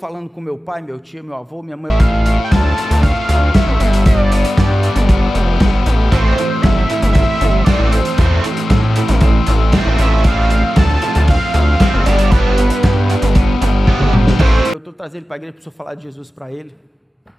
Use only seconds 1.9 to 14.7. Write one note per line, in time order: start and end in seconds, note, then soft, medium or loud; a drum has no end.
1.90 2.38 A1 loud
1.90 2.01 E5 medium
1.99 3.29 A2 medium
1.99 2.44 F5 medium
1.99 kick loud
1.99 closed hi-hat soft
2.26 3.02 A3 medium
2.26 closed hi-hat medium
2.44 2.53 G5 medium
2.51 2.73 D2 medium
2.51 3.27 F4 medium
2.51 3.02 A5 loud
2.51 kick medium
2.51 snare loud
2.51 closed hi-hat medium
2.78 3.80 C4 medium
2.78 closed hi-hat medium
2.90 3.12 D2 medium
2.90 closed hi-hat medium
3.03 3.53 A3 medium
3.03 3.56 F5 loud
3.03 kick loud
3.03 closed hi-hat medium
3.28 3.50 D2 medium
3.28 3.80 F4 medium
3.28 closed hi-hat medium
3.54 3.80 A3 medium
3.54 4.06 E5 medium
3.54 kick loud
3.54 snare loud
3.54 closed hi-hat medium
3.66 3.78 A1 medium
3.80 4.44 G1 loud
3.80 4.04 G2 medium
3.80 closed hi-hat medium
3.93 closed hi-hat medium
4.05 5.35 G2 medium
4.05 4.54 D5 loud
4.05 kick loud
4.05 closed hi-hat medium
4.32 5.08 B3 medium
4.32 closed hi-hat medium
4.45 closed hi-hat medium
4.57 4.90 G2 medium
4.57 5.34 G4 medium
4.57 5.57 D5 medium
4.57 kick loud
4.57 snare loud
4.57 closed hi-hat medium
4.83 6.12 D4 medium
4.83 closed hi-hat medium
4.95 5.28 G1 medium
4.95 closed hi-hat medium
5.09 5.59 B3 medium
5.09 kick medium
5.09 closed hi-hat medium
5.34 5.58 F1 medium
5.34 5.85 G4 medium
5.34 closed hi-hat medium
5.60 5.84 G1 medium
5.60 6.12 B3 medium
5.60 kick loud
5.60 snare loud
5.60 closed hi-hat medium
5.86 6.09 A1 medium
5.86 6.12 G4 medium
5.86 closed hi-hat medium
6.12 6.33 A1 loud
6.12 8.18 A2 medium
6.12 6.36 E3 medium
6.12 6.36 A3 medium
6.12 6.37 C4 loud
6.12 6.64 C5 medium
6.12 kick medium
6.12 closed hi-hat medium
6.38 6.61 E3 medium
6.38 6.61 A3 medium
6.38 7.14 C4 medium
6.38 closed hi-hat medium
6.62 6.85 G1 medium
6.62 6.87 E3 medium
6.62 6.87 A3 medium
6.62 7.40 A4 medium
6.62 7.12 E5 medium
6.62 kick loud
6.62 snare loud
6.62 closed hi-hat medium
6.89 7.13 E3 medium
6.89 7.13 A3 medium
6.89 8.18 E4 medium
6.89 closed hi-hat medium
7.02 7.24 G1 medium
7.02 closed hi-hat medium
7.13 7.39 E3 medium
7.13 7.39 A3 medium
7.13 7.67 C4 medium
7.13 7.66 E5 loud
7.13 kick loud
7.13 closed hi-hat medium
7.41 7.62 G1 medium
7.41 7.65 E3 medium
7.41 7.65 A3 medium
7.41 7.92 A4 medium
7.41 closed hi-hat medium
7.64 7.91 E3 medium
7.64 7.91 A3 medium
7.64 8.44 C4 medium
7.64 7.91 C4 medium
7.64 7.93 D5 medium
7.64 kick loud
7.64 snare loud
7.64 closed hi-hat medium
7.79 8.01 A1 medium
7.91 8.16 E3 medium
7.91 8.16 A3 medium
7.91 8.69 A4 medium
7.91 8.44 C5 medium
7.91 closed hi-hat medium
8.05 closed hi-hat medium
8.18 8.40 E2 loud
8.18 9.47 A2 medium
8.18 8.43 E3 medium
8.18 8.43 A3 medium
8.18 8.43 C4 loud
8.18 kick loud
8.18 closed hi-hat medium
8.44 8.68 E3 medium
8.44 8.68 A3 medium
8.44 9.20 C4 medium
8.44 closed hi-hat medium
8.57 closed hi-hat medium
8.70 9.02 A2 medium
8.70 8.94 E3 medium
8.70 8.94 A3 medium
8.70 9.46 A4 medium
8.70 kick loud
8.70 snare loud
8.70 closed hi-hat medium
8.96 9.20 E3 medium
8.96 9.20 A3 medium
8.96 10.00 E4 medium
8.96 closed hi-hat medium
9.08 9.41 A1 medium
9.08 snare soft
9.08 closed hi-hat medium
9.21 9.45 E3 medium
9.21 9.45 A3 medium
9.21 9.72 C4 medium
9.21 kick loud
9.21 closed hi-hat medium
9.47 9.80 A1 medium
9.47 9.71 E3 medium
9.47 9.71 A3 medium
9.47 9.99 A4 medium
9.47 closed hi-hat medium
9.72 9.97 E3 medium
9.72 9.97 A3 medium
9.72 9.99 C4 medium
9.72 9.98 C4 loud
9.72 kick medium
9.72 snare loud
9.72 closed hi-hat medium
9.86 9.97 A1 medium
9.98 10.63 A1 loud
9.98 10.23 A2 medium
9.98 10.23 F3 medium
9.98 10.23 A3 medium
9.98 10.24 C4 medium
9.98 10.24 E5 medium
9.98 closed hi-hat medium
10.24 11.54 A2 medium
10.24 10.49 F3 medium
10.24 10.49 A3 medium
10.24 10.49 C4 loud
10.24 10.74 F5 loud
10.24 kick loud
10.24 closed hi-hat medium
10.50 10.74 F3 medium
10.50 10.74 A3 medium
10.50 11.27 C4 medium
10.50 closed hi-hat medium
10.76 10.98 D2 medium
10.76 11.00 F3 medium
10.76 11.00 A3 medium
10.76 11.53 A4 medium
10.76 11.26 A5 loud
10.76 kick loud
10.76 snare loud
10.76 closed hi-hat medium
11.02 11.26 F3 medium
11.02 11.26 A3 medium
11.02 12.06 F4 medium
11.02 closed hi-hat medium
11.15 11.37 D2 medium
11.15 closed hi-hat medium
11.28 11.52 F3 medium
11.28 11.52 A3 medium
11.28 11.79 C4 medium
11.28 11.53 F5 loud
11.28 kick loud
11.28 closed hi-hat medium
11.54 11.76 D2 medium
11.54 11.78 F3 medium
11.54 11.78 A3 medium
11.54 12.06 A4 medium
11.54 12.02 F5 loud
11.54 closed hi-hat medium
11.79 12.04 F3 medium
11.79 12.04 A3 medium
11.79 12.05 C4 medium
11.79 12.06 C4 medium
11.79 kick loud
11.79 snare loud
11.79 closed hi-hat medium
11.94 12.04 F#1 medium
12.06 12.71 G1 loud
12.06 12.31 G2 medium
12.06 12.30 B3 medium
12.06 12.30 D4 medium
12.06 12.31 G4 medium
12.06 12.32 D5 medium
12.06 closed hi-hat medium
12.19 closed hi-hat medium
12.31 13.62 G2 medium
12.31 12.56 B3 medium
12.31 12.56 D4 medium
12.31 12.56 G4 medium
12.31 13.35 B4 medium
12.31 kick loud
12.31 closed hi-hat medium
12.58 12.81 B3 medium
12.58 13.35 B3 medium
12.58 12.81 D4 medium
12.58 closed hi-hat medium
12.70 closed hi-hat medium
12.83 13.16 G2 medium
12.83 13.07 B3 medium
12.83 13.07 D4 medium
12.83 13.61 G4 medium
12.83 kick loud
12.83 snare loud
12.83 closed hi-hat medium
13.10 13.33 B3 medium
13.10 14.39 D4 medium
13.10 13.33 D4 medium
13.10 closed hi-hat medium
13.22 13.55 G1 medium
13.22 closed hi-hat medium
13.35 13.59 B3 medium
13.35 13.86 B3 medium
13.35 13.59 D4 medium
13.35 kick loud
13.35 closed hi-hat medium
13.61 13.94 G1 medium
13.61 13.85 B3 medium
13.61 13.85 D4 medium
13.61 14.12 G4 medium
13.61 closed hi-hat medium
13.87 14.12 B3 medium
13.87 14.39 B3 medium
13.87 14.12 D4 medium
13.87 14.12 G4 medium
13.87 kick loud
14.00 14.33 G1 medium
14.00 mid tom medium
14.13 14.37 B3 medium
14.13 14.37 D4 medium
14.13 14.39 G4 medium
14.13 mid tom medium
14.27 snare medium
14.39 14.61 A1 loud
14.39 14.74 A2 medium
14.39 14.64 E3 medium
14.39 14.64 A3 medium
14.39 14.64 C4 loud
14.39 14.74 C5 medium
14.39 kick loud
14.39 crash medium
14.65 14.74 E3 medium
14.65 14.74 A3 medium
14.65 14.74 C4 medium
14.65 closed hi-hat medium